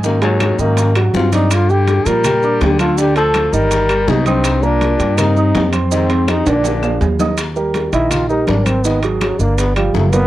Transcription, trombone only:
\new Staff \with { instrumentName = "Trombone" } { \time 4/4 \key ees \major \tempo 4 = 164 bes8 ges4 bes4 r8 f'8 ees'8 | f'8 g'4 bes'4. g'8 f'8 | g'8 a'4 bes'4. ees'8 c'8~ | c'8 d'4. ees'4. r8 |
c'4 ees'8 d'4. r4 | r4. fes'8 f'8 ees'8 d'8 c'8 | ces'8 ees8 ges8 bes8 ces'8 g8 a8 ces'8 | }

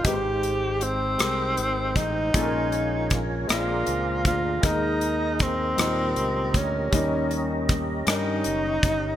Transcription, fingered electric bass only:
\new Staff \with { instrumentName = "Fingered electric bass" } { \clef bass \time 6/8 \key ees \mixolydian \tempo 4. = 52 aes,,4. c,8 aes,,8 a,,8 | bes,,4. bes,,8 des,8 d,8 | ees,4. ees,8 des,8 d,8 | ees,4. g,8 ges,,8 g,,8 | }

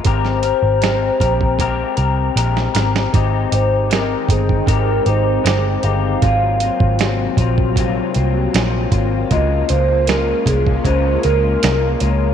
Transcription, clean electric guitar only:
\new Staff \with { instrumentName = "Clean electric guitar" } { \time 4/4 \key aes \major \tempo 4 = 78 <aes c' g' bes'>8 <c' g' bes'>8 <aes c' g' bes'>8 <c' g' bes'>8 <aes c' g' bes'>8 <c' g' bes'>8 <aes c' g' bes'>8 <c' g' bes'>8 | <aes c' ees' g'>8 <c' ees' g'>8 <aes c' ees' g'>8 <c' ees'>8 <aes c' ees' g'>8 <c' ees' g'>8 <aes c' ees' g'>8 <c' ees' g'>8 | <aes, ges c' f'>8 <ges c' f'>8 <aes, ges c' f'>8 <ges c' f'>8 <aes, ges c' f'>8 <ges c' f'>8 <aes, ges c' f'>8 <ges c' f'>8 | <des aes bes f'>8 <aes bes f'>8 <des aes bes f'>8 <aes bes f'>8 <des aes bes f'>8 <aes bes f'>8 <aes bes f'>8 <aes bes f'>8 | }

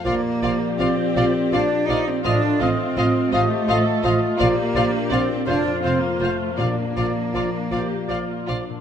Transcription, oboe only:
\new Staff \with { instrumentName = "Oboe" } { \time 6/8 \key bes \major \tempo 4. = 54 d''8 d''8 d''8 d''8 d''8 d''8 | ees''8 ees''8 ees''8 ees''8 ees''8 ees''8 | d''8 d''8 d''8 c''8 c''8 c''8 | d''8 d''8 d''8 d''8 d''8 d''8 | }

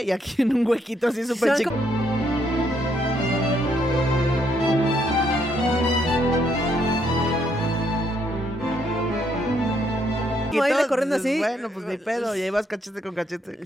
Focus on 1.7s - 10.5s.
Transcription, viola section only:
\new Staff \with { instrumentName = "Viola section" } { \time 2/4 \key a \minor \tempo 4 = 123 << { c'4 d'8 e'8 | c'4 d'4 | e'4 f'8 e'8~ | e'4 d'4 |
b4 b4 | d'4 d'4 | c'4 e8 g8 | e8 a8 gis8 f16 d16 |
c2 | } \\ { c'2 | a4 g4 | g2 | a4 f4 |
fis4 e4 | a4 e4 | e4 r4 | r2 |
r2 | } >> }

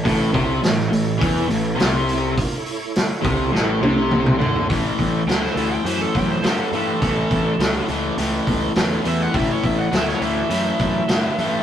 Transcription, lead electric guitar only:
\new Staff \with { instrumentName = "Lead electric guitar" } { \time 4/4 \key a \mixolydian \tempo 4 = 103 r1 | r1 | r4 g''16 c''16 a'16 g''16 c''16 a'16 g''16 c''16 a'8 a'8~ | a'4. r2 e''16 fis''16 |
e''16 cis''16 e''16 fis''16 e''16 cis''16 e''2~ e''8 | }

